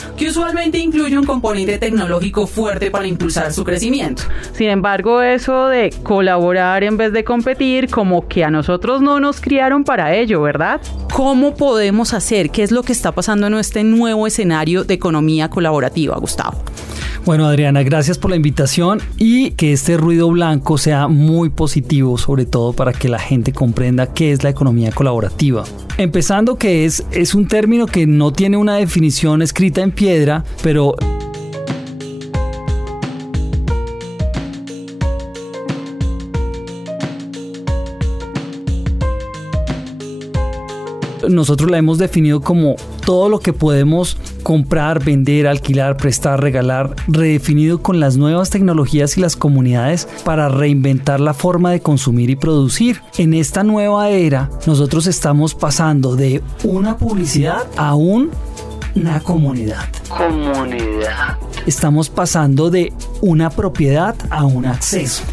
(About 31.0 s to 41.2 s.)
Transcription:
Already playing: tine electric piano C3 D#3 C4 G#4 G#5
31.00 tine electric piano G#2, upright piano G#4, kick, closed hi-hat, sleigh bells
31.20 closed hi-hat
31.34 tine electric piano D#3, closed hi-hat, sleigh bells
31.53 upright piano C#5, closed hi-hat
31.67 tine electric piano C4, snare, closed hi-hat, sleigh bells
31.87 closed hi-hat
32.00 tine electric piano G#4, closed hi-hat, sleigh bells
32.21 closed hi-hat
32.34 upright piano C5, tine electric piano G#5, kick, closed hi-hat, sleigh bells
32.53 closed hi-hat
32.68 tine electric piano G#4, kick, closed hi-hat, sleigh bells
32.87 upright piano G#4, closed hi-hat
33.02 tine electric piano C4, snare, closed hi-hat, sleigh bells
33.20 closed hi-hat
33.34 tine electric piano D#3, kick, closed hi-hat, sleigh bells
33.53 kick, closed hi-hat
33.66 tine electric piano A#2, upright piano A#4, kick, closed hi-hat, sleigh bells
33.87 closed hi-hat
34.01 tine electric piano F3, closed hi-hat, sleigh bells
34.19 upright piano D#5, kick, closed hi-hat
34.34 tine electric piano C#4, snare, closed hi-hat, sleigh bells
34.53 closed hi-hat
34.67 tine electric piano A#4, closed hi-hat, sleigh bells
34.88 closed hi-hat
35.01 upright piano C#5, tine electric piano A#5, kick, closed hi-hat, sleigh bells
35.20 closed hi-hat
35.34 tine electric piano A#4, closed hi-hat, sleigh bells
35.54 upright piano C5, closed hi-hat
35.66 tine electric piano C#4, snare, closed hi-hat, sleigh bells
35.70 snare
35.86 closed hi-hat
36.01 tine electric piano F3, kick, closed hi-hat, sleigh bells
36.20 closed hi-hat
36.34 tine electric piano A#2, upright piano A#4, kick, closed hi-hat, sleigh bells
36.54 closed hi-hat
36.67 tine electric piano F3, closed hi-hat, sleigh bells
36.86 upright piano D#5, closed hi-hat
36.99 tine electric piano C#4, snare, closed hi-hat, sleigh bells
37.04 snare
37.20 closed hi-hat
37.34 tine electric piano A#4, closed hi-hat, sleigh bells
37.54 closed hi-hat
37.67 upright piano C#5, tine electric piano A#5, kick, closed hi-hat, sleigh bells
37.86 closed hi-hat
38.01 tine electric piano A#4, kick, closed hi-hat, sleigh bells
38.20 upright piano A#4, closed hi-hat
38.34 tine electric piano C#4, snare, closed hi-hat, sleigh bells
38.53 closed hi-hat
38.67 tine electric piano F3, kick, closed hi-hat, sleigh bells
38.86 kick, closed hi-hat
39.01 tine electric piano G#2, upright piano C5, kick, closed hi-hat, sleigh bells
39.20 closed hi-hat
39.34 tine electric piano D#3, closed hi-hat, sleigh bells
39.53 upright piano D#5, kick, closed hi-hat
39.67 tine electric piano C4, snare, closed hi-hat, sleigh bells
39.86 closed hi-hat
40.00 tine electric piano G#4, closed hi-hat, sleigh bells
40.21 closed hi-hat
40.34 upright piano C5, tine electric piano G#5, kick, closed hi-hat, sleigh bells
40.53 closed hi-hat
40.68 tine electric piano G#4, closed hi-hat, sleigh bells
40.86 upright piano A#4, closed hi-hat
41.01 tine electric piano C3, snare, closed hi-hat, sleigh bells

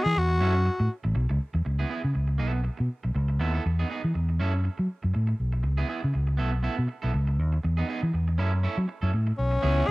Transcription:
0.03 fingered electric bass E3, tenor saxophone G#4, muted clean electric guitar stroke
0.16 fingered electric bass E2, tenor saxophone F#4, muted clean electric guitar stroke
0.29 muted clean electric guitar stroke
0.40 fingered electric bass F#2, clean electric guitar C#4 E4 A4
0.55 muted clean electric guitar stroke
0.65 muted clean electric guitar stroke
0.80 fingered electric bass A2, muted clean electric guitar stroke
1.04 fingered electric bass A1, muted clean electric guitar stroke
1.15 fingered electric bass B1, muted clean electric guitar stroke
1.29 fingered electric bass C#2, muted clean electric guitar stroke
1.54 fingered electric bass E2, muted clean electric guitar stroke
1.65 fingered electric bass C#2, muted clean electric guitar stroke
1.79 clean electric guitar B3 E4 G#4
1.89 clean electric guitar B3 E4 G#4
2.04 fingered electric bass C#3, muted clean electric guitar stroke
2.14 fingered electric bass C#2, muted clean electric guitar stroke
2.28 muted clean electric guitar stroke
2.38 fingered electric bass B1, clean electric guitar B3 E4 A4
2.53 muted clean electric guitar stroke
2.64 muted clean electric guitar stroke
2.77 fingered electric bass B2, muted clean electric guitar stroke
3.03 fingered electric bass B1, muted clean electric guitar stroke
3.15 fingered electric bass C#2, muted clean electric guitar stroke
3.28 muted clean electric guitar stroke
3.39 fingered electric bass D#2, clean electric guitar B3 E4 A4
3.54 clean electric guitar B3 E4 A4
3.65 fingered electric bass E2, muted clean electric guitar stroke
3.79 clean electric guitar B3 D#4 G#4
3.90 clean electric guitar B3 D#4 G#4
4.04 fingered electric bass E3, muted clean electric guitar stroke
4.14 fingered electric bass E2, muted clean electric guitar stroke
4.29 muted clean electric guitar stroke
4.40 fingered electric bass F#2, clean electric guitar C#4 E4 A4
4.54 muted clean electric guitar stroke
4.64 muted clean electric guitar stroke
4.78 fingered electric bass F#3, muted clean electric guitar stroke
5.03 fingered electric bass F#2, muted clean electric guitar stroke
5.14 fingered electric bass A2, muted clean electric guitar stroke
5.27 muted clean electric guitar stroke
5.40 fingered electric bass B1
5.53 muted clean electric guitar stroke
5.63 fingered electric bass C#2, muted clean electric guitar stroke
5.77 clean electric guitar B3 E4 G#4
5.88 clean electric guitar B3 E4 G#4
6.02 fingered electric bass C#3, muted clean electric guitar stroke
6.14 fingered electric bass C#2, muted clean electric guitar stroke
6.27 muted clean electric guitar stroke
6.37 fingered electric bass B1, clean electric guitar B3 E4 A4
6.52 muted clean electric guitar stroke
6.63 clean electric guitar B3 E4 A4
6.76 fingered electric bass B2, muted clean electric guitar stroke
6.87 muted clean electric guitar stroke
7.02 fingered electric bass B1, clean electric guitar B3 E4 A4
7.13 fingered electric bass C#2, muted clean electric guitar stroke
7.27 muted clean electric guitar stroke
7.39 fingered electric bass D#2
7.53 muted clean electric guitar stroke
7.63 fingered electric bass E2, muted clean electric guitar stroke
7.77 clean electric guitar B3 D#4 G#4
7.88 clean electric guitar B3 D#4 G#4
8.03 fingered electric bass E3, muted clean electric guitar stroke
8.14 fingered electric bass E2, muted clean electric guitar stroke
8.28 muted clean electric guitar stroke
8.38 fingered electric bass F#2, clean electric guitar C#4 E4 A4
8.52 muted clean electric guitar stroke
8.63 clean electric guitar C#4 E4 A4
8.78 fingered electric bass F#3, muted clean electric guitar stroke
8.88 muted clean electric guitar stroke
9.02 fingered electric bass F#2, clean electric guitar C#4 E4 A4
9.12 fingered electric bass A2, muted clean electric guitar stroke
9.27 muted clean electric guitar stroke
9.38 fingered electric bass B1, tenor saxophone C#4
9.51 muted clean electric guitar stroke
9.62 fingered electric bass C#2, clean electric guitar B3 E4 G#4
9.87 tenor saxophone G#4, muted clean electric guitar stroke

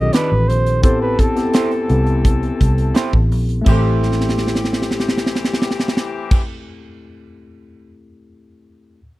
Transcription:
Already playing: horn section D3 D#3 G4, tine electric piano D#3 C4 D4 F4 G4 G#4 A4, flugelhorn D#5
0.13 clean electric guitar D#4 A4 D5, flugelhorn B4, snare, closed hi-hat
0.32 fingered electric bass A1
0.48 fingered electric bass A#1, flugelhorn C5, closed hi-hat
0.67 closed hi-hat
0.82 fingered electric bass A1, horn section E3 C4 A4, tine electric piano B3 C4 E4 G4 A4, flugelhorn C5, kick, closed hi-hat
1.02 flugelhorn B4
1.19 flugelhorn A4, kick, closed hi-hat
1.35 tine electric piano B3 C4 E4 G4 A4, snare, closed hi-hat
1.53 clean electric guitar E4 G4 C5, snare, closed hi-hat
1.71 closed hi-hat
1.88 fingered electric bass C2, tine electric piano B3 C4 E4 G4 A4, closed hi-hat
2.07 closed hi-hat
2.25 kick, closed hi-hat
2.43 closed hi-hat
2.61 fingered electric bass C2, kick, closed hi-hat
2.78 closed hi-hat
2.94 clean electric guitar E4 G4 C5, snare, closed hi-hat
3.13 fingered electric bass A1, kick
3.31 fingered electric bass A#1, open hi-hat
3.49 closed hi-hat
3.61 tine electric piano A3 C4, clean electric guitar E4
3.66 fingered electric bass A1, horn section E3 C4 G4, tine electric piano E4 G4, clean electric guitar G4 C5, kick, crash
3.71 tine electric piano A4
4.03 snare
4.12 snare
4.21 snare
4.29 snare
4.38 snare
4.47 snare
4.55 snare
4.64 snare
4.73 snare
4.82 snare
4.91 snare
5.00 snare
5.08 snare
5.17 snare
5.26 snare
5.35 snare
5.44 snare
5.54 snare
5.62 snare
5.71 snare
5.79 snare
5.88 snare
5.97 snare
6.31 kick, crash

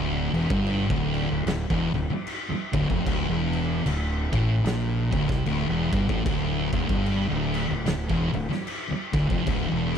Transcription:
Already playing: fingered electric bass D1, distorted electric guitar D2
0.33 fingered electric bass E1, distorted electric guitar E2, crash
0.50 fingered electric bass G1, distorted electric guitar G2, kick
0.66 crash
0.90 fingered electric bass D1, distorted electric guitar D2, kick
1.14 crash
1.30 fingered electric bass D1, distorted electric guitar D2
1.46 fingered electric bass D1, distorted electric guitar D2, snare, crash
1.70 fingered electric bass E1, distorted electric guitar E2, kick
1.94 fingered electric bass D1, distorted electric guitar D2, crash
2.10 muted fingered electric bass stroke, muted distorted electric guitar stroke
2.27 crash
2.50 muted distorted electric guitar stroke, muted fingered electric bass stroke
2.73 fingered electric bass D1, distorted electric guitar D2, kick, crash
2.89 fingered electric bass F1, distorted electric guitar F2, kick
3.06 fingered electric bass D1, distorted electric guitar D2, kick, crash
3.29 fingered electric bass E1, distorted electric guitar E2
3.53 crash
3.85 fingered electric bass D1, distorted electric guitar D2, crash
4.32 fingered electric bass A1, distorted electric guitar A2, kick, crash
4.64 fingered electric bass A#1, distorted electric guitar A#2, snare, crash
5.12 fingered electric bass D1, distorted electric guitar D2, kick, crash
5.29 fingered electric bass C2, distorted electric guitar C3, kick, snare
5.45 fingered electric bass D1, distorted electric guitar D2, crash
5.69 fingered electric bass E1, distorted electric guitar E2
5.92 fingered electric bass G1, distorted electric guitar G2, kick, crash
6.08 fingered electric bass A1, distorted electric guitar A2, kick
6.25 fingered electric bass D1, distorted electric guitar D2, kick, crash
6.72 fingered electric bass E1, distorted electric guitar E2, kick, crash
6.88 fingered electric bass G1, distorted electric guitar G2, kick
7.06 crash
7.29 fingered electric bass D1, distorted electric guitar D2
7.54 crash
7.69 fingered electric bass D1, distorted electric guitar D2
7.86 fingered electric bass D1, distorted electric guitar D2, snare, crash
8.10 fingered electric bass E1, distorted electric guitar E2, kick
8.32 fingered electric bass D1, distorted electric guitar D2, crash
8.49 muted distorted electric guitar stroke, muted fingered electric bass stroke, snare
8.67 crash
8.89 muted distorted electric guitar stroke, muted fingered electric bass stroke
9.13 fingered electric bass D1, distorted electric guitar D2, kick, crash
9.29 fingered electric bass F1, distorted electric guitar F2, kick
9.46 fingered electric bass D1, distorted electric guitar D2, kick, crash
9.69 fingered electric bass E1, distorted electric guitar E2

